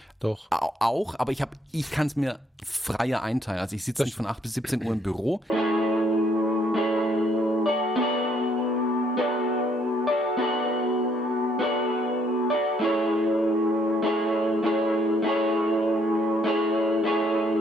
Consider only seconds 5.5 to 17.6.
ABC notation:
X:1
M:4/4
L:1/8
Q:1/4=99
K:A
V:1 name="Clean electric guitar"
[A,EGc]4 [A,EGc]3 [FAd] | [B,FAd]4 [B,FAd]3 [FAd] | [B,FAd]4 [B,FAd]3 [FAd] | [A,EGc]4 [A,EGc]2 [A,EGc]2 |
[A,EGc]4 [A,EGc]2 [A,EGc]2 |]